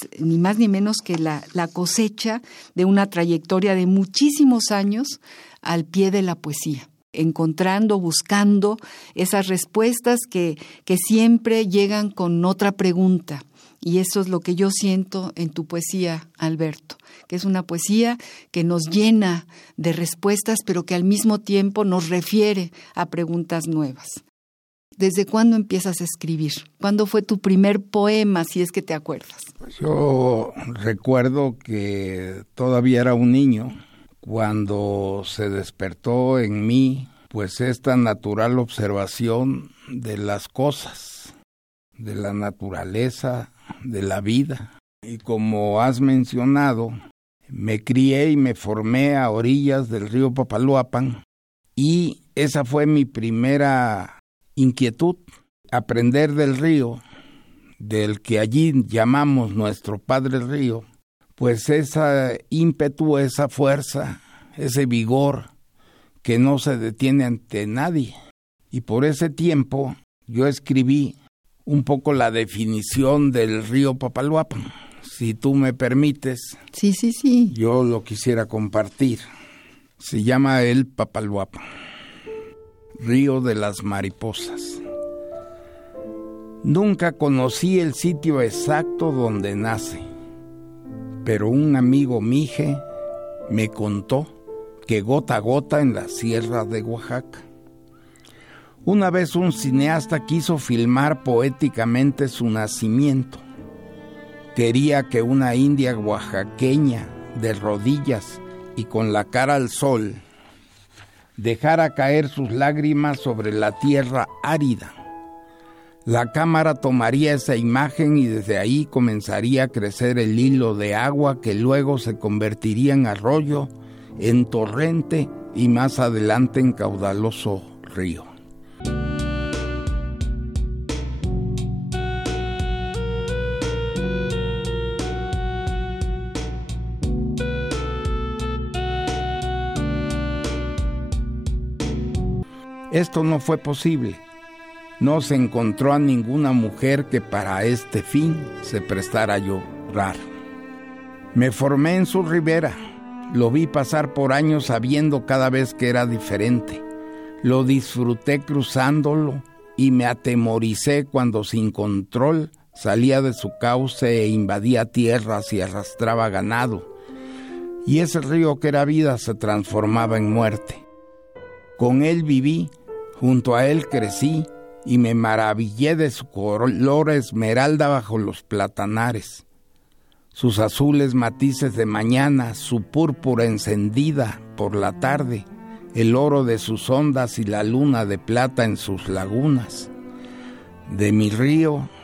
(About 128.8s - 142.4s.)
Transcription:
<<
  \new Staff \with { instrumentName = "Alto saxophone" } { \time 4/4 \key b \minor \tempo 4 = 88 d'2 r2 | r8 fis'8 fis'4 ais'8 b'8 ais'8 b'8 | ais'8 ais'8 fis'2~ fis'8 r8 | r8 b'8 a'4 a'8 fis'4 fis'8 |
d'2 r2 | }
  \new Staff \with { instrumentName = "FM electric piano" } { \time 4/4 \key b \minor <d a b fis'>2.~ <d a b fis'>8 <ais, cis fis fis'>8~ | <ais, cis fis fis'>2.~ <ais, cis fis fis'>8 <ais, cis fis eis' fis'>8~ | <ais, cis fis eis' fis'>2.~ <ais, cis fis eis' fis'>8 r8 | <d a b fis'>1 |
<d a b fis'>2. <d a b fis'>8 <ais, cis fis fis'>8 | }
  \new Staff \with { instrumentName = "Fingered electric bass" } { \clef bass \time 4/4 \key b \minor b,,8 b,,8 b,,8 b,,8 b,,8 b,,8 b,,8 ais,,8~ | ais,,8 ais,,8 ais,,8 ais,,8 ais,,8 ais,,8 ais,,8 ais,,8 | ais,,8 ais,,8 ais,,8 ais,,8 ais,,8 ais,,8 ais,,8 ais,,8 | b,,8 b,,8 b,,8 b,,8 b,,8 b,,8 b,,8 b,,8 |
b,,8 b,,8 b,,8 b,,8 b,,8 b,,8 b,,8 ais,,8 | }
  \new DrumStaff \with { instrumentName = "Drums" } \drummode { \time 4/4 hh8 hh8 <hh sn>8 <hh bd>8 <hh bd>8 <hh bd>8 <hh sn>8 <hh bd>8 | hh8 hh8 <hh sn>8 <hh bd>8 hh8 hh8 <hh sn>8 hh8 | hh8 hh8 <hh sn>8 <hh bd>8 <hh bd>8 <hh bd>8 <hh sn>8 hh8 | <hh bd>8 hh8 <hh sn>8 <hh bd>8 hh8 hh8 <hh sn>8 hh8 |
hh8 hh8 <hh sn>8 <hh bd>8 <hh bd>8 <hh bd>8 <hh sn>8 <hh bd>8 | }
>>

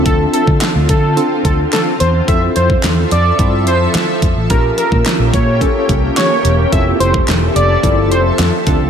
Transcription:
<<
  \new Staff \with { instrumentName = "Analog synth lead" } { \time 4/4 \key f \major \tempo 4 = 108 a'8 a'8 r8 a'8. r16 a'16 r16 a'16 r16 c''16 r16 | e''8 c''8 r8 d''8. r16 c''16 r4 r16 | bes'8 bes'8 r8 des''4 r8 des''8. r16 | e''8 c''8 r8 d''8. r16 c''16 r4 r16 | }
  \new Staff \with { instrumentName = "Synth keys" } { \time 4/4 \key f \major <c' d' f' a'>4 r4 <c' d' f' a'>4. r8 | <c' e' f' a'>4. r8 <c' e' f' a'>4. r8 | <des' f' g' bes'>4. r8 <des' f' g' a'>4. r8 | <c' e' f' a'>4. r8 <c' e' f' a'>4. <c' d' f' a'>8 | }
  \new Staff \with { instrumentName = "Ambient pad" } { \time 4/4 \key f \major <d c' f'>1 | <f a' e''>1 | <bes des' g'>1 | <f a' e''>2.~ <f a' e''>8 <d c' f'>8 | }
  \new Staff \with { instrumentName = "Fingered electric bass" } { \clef bass \time 4/4 \key f \major d,8 r16 d16 r16 d,16 d8. r16 d,8 r8 e,8 | f,8 f,8 e,8 f,8 g,8 f,8 f16 r16 f,16 a,,16 | bes,,8 r16 bes,16 r16 bes,,16 bes,8. r16 c,8 r8 e,,8 | f,,8 f,,8 e,,8 f,,8 g,,8 f,,8 f,16 r16 d,16 des,16 | }
  \new DrumStaff \with { instrumentName = "Drums" } \drummode { \time 4/4 <hh bd>8 hh16 bd16 <hc hh sn>8 <hh bd>8 hh8 <hh bd>8 <hc hh sn>8 hh8 | <hh bd>8 hh16 bd16 <hc hh sn>8 hh8 <hh bd>8 hh8 <hc hh sn>8 <hh bd>8 | <hh bd>8 hh16 bd16 <hc hh sn>8 <hh bd>8 <hh bd>8 <hh bd>8 <hc hh sn>8 hh8 | <hh bd>8 hh16 bd16 <hc hh sn>8 hh8 <hh bd>8 hh8 <hc hh sn>8 <hh bd>8 | }
>>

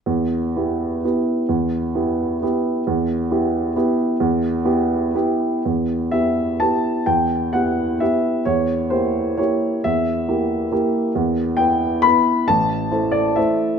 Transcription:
\new Staff \with { instrumentName = "Grand piano" } { \time 3/4 \key e \minor \tempo 4 = 130 << { r2. | r2. | r2. | r2. |
r4 e''4 a''4 | g''4 fis''4 e''4 | cis''4 c''4 cis''4 | e''2. |
r4 g''4 b''4 | a''4. d''8 e''4 | } \\ { e,4 <b e' g'>4 <b e' g'>4 | e,4 <b e' g'>4 <b e' g'>4 | e,4 <b e' g'>4 <b e' g'>4 | e,4 <b e' g'>4 <b e' g'>4 |
e,4 <b e' g'>4 <b e' g'>4 | e,4 <b e' g'>4 <b e' g'>4 | e,4 <bes e' g'>4 <bes e' g'>4 | e,4 <bes e' g'>4 <bes e' g'>4 |
e,4 <b e' b'>4 <b e' b'>4 | a,,4 <a e' c''>4 <a e' c''>4 | } >> }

